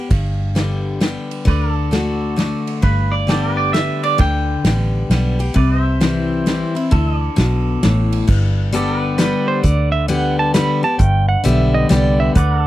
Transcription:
Already playing: B3 B4
0.11 G1 G2, kick, ride
0.55 D3 G3 B3 G4, snare, ride
1.00 D3 G3 B3 G4, snare, ride
1.31 ride
1.45 D2 D3 B4 D5, kick, ride
1.73 A4
1.91 D3 A3 D4 F#4, snare, ride
2.36 D3 A3 D4 F#4, snare, ride
2.67 ride
2.82 G1 G2 B4, kick, ride
3.12 D5
3.27 D3 G3 B3 G4 A4 D5, snare, ride
3.55 B4 D5
3.73 D3 G3 B3 G4 E5, snare, ride
4.03 D5, ride
4.18 D2 D3 G5, kick, ride
4.64 A1 D3 G3 B3 G4, snare, ride
5.10 B1 D3 G3 B3 G4, snare, ride
5.39 B3 G4, ride
5.54 C2 C3 B4 D5, kick, ride
5.76 C5
5.82 E5
6.00 E3 G3 C4 E4, snare, ride
6.46 E3 G3 C4 E4, snare, ride
6.75 C4 E4, ride
6.91 D2 D3 A4 E5, kick, ride
7.18 D5
7.36 B1 B2, snare, ride
7.83 A1 A2, snare, ride
8.12 ride
8.28 G1 G2, kick, crash
8.72 D3 G3 B3 G4 A4 D5, closed hi-hat
9.00 B4
9.18 D3 G3 B3 G4 B4, snare, closed hi-hat
9.48 C5
9.63 D2 D3 D5, kick, closed hi-hat
9.92 E5
10.08 D3 G3 B3 G4 F#5, closed hi-hat
10.39 A5
10.54 D3 G3 B3 G4 B5, snare, closed hi-hat
10.83 B3 G4 A5
10.99 G1 G2 G5, kick, closed hi-hat
11.29 F#5
11.44 B1 D3 G3 B3 G4 E5, closed hi-hat
11.74 D#5
11.89 C2 D3 G3 B3 G4 D5, snare, closed hi-hat
12.20 E5
12.35 D2 D3 B4 D5 F#5, kick, closed hi-hat
12.62 A4

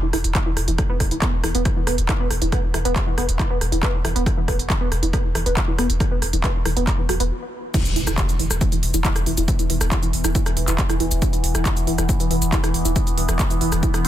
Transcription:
0.03 E3
0.13 E1 E3, cross-stick, open hi-hat
0.24 E1, closed hi-hat
0.35 E3, kick, cross-stick, clap, closed hi-hat
0.46 E3
0.57 E1, cross-stick, open hi-hat
0.68 E1 E3, closed hi-hat
0.78 E3, kick, cross-stick, closed hi-hat
0.90 B3
1.00 E1, kick, cross-stick, open hi-hat
1.11 E1 E3, closed hi-hat
1.22 B3, kick, cross-stick, clap, closed hi-hat
1.44 E1 E3, cross-stick, open hi-hat
1.55 E1 B3, closed hi-hat
1.65 kick, cross-stick, closed hi-hat
1.77 E3
1.87 E1 B3, cross-stick, open hi-hat
1.98 E1, closed hi-hat
2.09 E3, kick, cross-stick, clap, closed hi-hat
2.20 B3
2.31 E1, cross-stick, open hi-hat
2.42 E1 E3, closed hi-hat
2.52 B3, kick, cross-stick, closed hi-hat
2.74 E1 E3, cross-stick, open hi-hat
2.85 E1 B3, closed hi-hat
2.96 kick, cross-stick, clap, closed hi-hat
3.07 E3
3.18 E1 B3, cross-stick, open hi-hat
3.29 E1, closed hi-hat
3.39 E3, kick, cross-stick, clap, closed hi-hat
3.50 B3
3.61 E1, cross-stick, open hi-hat
3.72 E1 E3, closed hi-hat
3.83 B3, kick, cross-stick, clap, closed hi-hat
4.04 E1 E3, cross-stick, open hi-hat
4.16 E1 B3, closed hi-hat
4.26 kick, cross-stick, closed hi-hat
4.37 E3
4.48 E1 B3, kick, cross-stick, open hi-hat
4.59 E1, closed hi-hat
4.70 E3, kick, cross-stick, clap, closed hi-hat
4.81 B3
4.92 E1, cross-stick, open hi-hat
5.03 E1 E3, closed hi-hat
5.13 B3, kick, cross-stick, closed hi-hat
5.35 E1 E3, cross-stick, open hi-hat
5.46 E1 B3, closed hi-hat
5.57 kick, cross-stick, clap, closed hi-hat
5.68 E3
5.79 E1 B3, cross-stick, open hi-hat
5.90 E1, closed hi-hat
6.00 E3, kick, cross-stick, closed hi-hat
6.11 B3
6.22 E1, cross-stick, open hi-hat
6.33 E1 E3, closed hi-hat
6.44 B3, kick, cross-stick, clap, closed hi-hat
6.65 E1 E3, cross-stick, open hi-hat
6.77 E1 B3, closed hi-hat
6.87 kick, cross-stick, clap, closed hi-hat
6.99 E3
7.09 E1 F#3, cross-stick, open hi-hat
7.20 E1 B3, closed hi-hat
7.74 E3 B3, kick, closed hi-hat, crash, impact, shaker
7.85 closed hi-hat, shaker
7.96 E1 E3, open hi-hat
8.07 E1 E3, cross-stick, closed hi-hat, shaker
8.18 kick, clap, closed hi-hat, shaker
8.29 E3, closed hi-hat, shaker
8.39 E1 E3, open hi-hat
8.50 E1, cross-stick, closed hi-hat, shaker
8.61 E3, kick, closed hi-hat, shaker
8.72 E3, closed hi-hat, shaker
8.83 E1, open hi-hat
8.94 E1 E3, closed hi-hat, shaker
9.05 E3, kick, clap, closed hi-hat, shaker
9.16 cross-stick, closed hi-hat, shaker
9.26 E1 E3, open hi-hat
9.37 E1 E3, closed hi-hat, shaker
9.48 kick, closed hi-hat, shaker
9.59 E3, closed hi-hat, shaker
9.70 E1 E3, open hi-hat
9.81 E1, cross-stick, closed hi-hat, shaker
9.92 E3, kick, clap, closed hi-hat, shaker
10.03 E3, closed hi-hat, shaker
10.13 E1, open hi-hat
10.24 E1 E3, cross-stick, closed hi-hat, shaker
10.35 E3, kick, closed hi-hat, shaker
10.46 cross-stick, closed hi-hat, shaker
10.57 E1 E3, open hi-hat
10.68 E1 E3, clap, closed hi-hat, shaker
10.79 kick, clap, closed hi-hat, shaker
10.90 E3, cross-stick, closed hi-hat, shaker
11.00 E1 E3, open hi-hat
11.11 E1, closed hi-hat, shaker
11.22 E3, kick, closed hi-hat, shaker
11.33 E3, closed hi-hat, shaker
11.44 E1, open hi-hat
11.55 E1 E3, cross-stick, closed hi-hat, shaker
11.65 E3, kick, clap, closed hi-hat, shaker
11.77 closed hi-hat, shaker
11.87 E1 E3, open hi-hat
11.98 E1 E3, cross-stick, closed hi-hat, shaker
12.09 kick, closed hi-hat, shaker
12.20 E3, closed hi-hat, shaker
12.31 E1 E3, open hi-hat
12.42 E1, closed hi-hat, shaker
12.52 E3, kick, clap, closed hi-hat, shaker
12.63 E3, cross-stick, closed hi-hat, shaker
12.74 E1, open hi-hat
12.85 E1 E3, closed hi-hat, shaker
12.96 E3, kick, closed hi-hat, shaker
13.07 closed hi-hat, shaker
13.18 E1 E3, open hi-hat
13.29 E1 E3, cross-stick, closed hi-hat, shaker
13.39 kick, clap, closed hi-hat, shaker
13.50 E3, closed hi-hat, shaker
13.61 E1 E3, open hi-hat
13.72 E1, cross-stick, closed hi-hat, shaker
13.83 E3, kick, closed hi-hat, shaker
13.94 E3, cross-stick, closed hi-hat, shaker

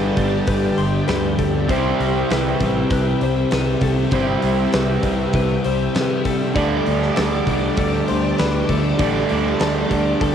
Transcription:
Already playing: G1 G2 D3 G3 B3 D4 G4 B4 D5 G5 A5
0.17 G1 G2 D3 G3, kick, open hi-hat
0.47 G1 B4, kick, open hi-hat
0.78 G1 C6, open hi-hat
1.08 D2 B4, snare, open hi-hat
1.38 A4, kick, open hi-hat
1.68 C2 C3 G3 C4 E4 C5 E5, kick, open hi-hat
1.73 G4
2.00 C2, open hi-hat
2.30 C2 B4, snare, open hi-hat
2.60 A1 C3 G3 C4, kick, open hi-hat
2.90 C2 B4, kick, open hi-hat
3.21 C2 C5, open hi-hat
3.51 C2 B4, snare, open hi-hat
3.81 C2 A4, kick, open hi-hat
4.11 G1 C3 G3 C4 E4 C5, kick, open hi-hat
4.16 G4
4.42 C2, open hi-hat
4.73 C2 B4, snare, open hi-hat
5.02 C2 C3 G3 C4, kick, open hi-hat
5.33 C2 B4, kick, open hi-hat
5.64 C2 C5, open hi-hat
5.95 C3 B4, snare, open hi-hat
6.25 A4, kick, open hi-hat
6.55 D2 D3 G3 A3 D4 G4 A4 D5 A5 D6, kick, open hi-hat
6.86 D2, open hi-hat
7.02 snare
7.16 D2 A4, snare, open hi-hat
7.46 C2 D3 A3 D4, kick, open hi-hat
7.77 D2 A4, kick, open hi-hat
8.08 D2 C5, open hi-hat
8.38 D2 B4, snare, open hi-hat
8.69 D2 A4, kick, open hi-hat
8.98 A1 D3 G3 A3 D4 A4 D5, kick, open hi-hat
9.29 D2, open hi-hat
9.60 D2 A4, snare, open hi-hat
9.88 D2 A3 D4, kick, open hi-hat
9.92 D3
10.21 D2 A4, kick, open hi-hat

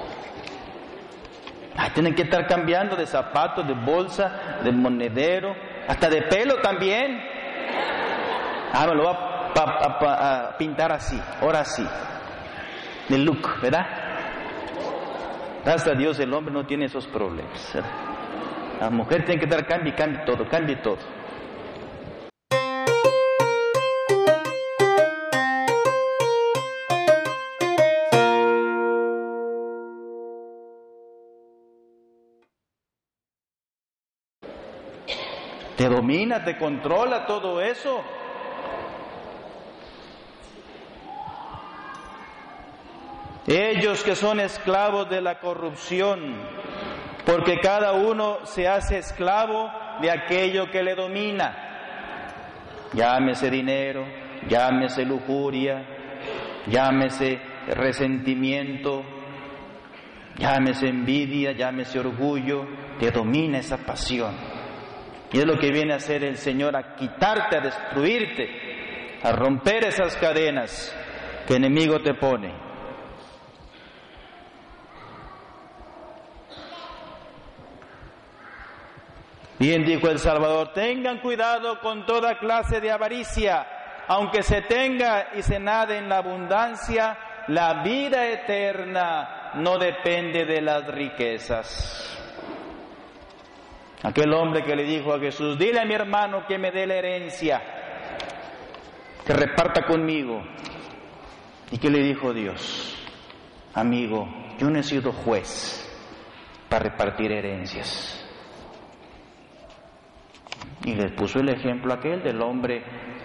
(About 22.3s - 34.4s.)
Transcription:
22.51 C4
22.87 A#4
23.04 C5
23.40 A#4
23.74 C5
24.09 G4
24.27 D#4
24.45 C5
24.80 G4
24.97 D#4
25.33 C4
25.68 A#4
25.85 C5
26.20 A#4
26.55 C5
26.90 F4
27.07 D#4
27.25 C5
27.61 F4
27.78 D#4
28.12 A#3 F4 A#4

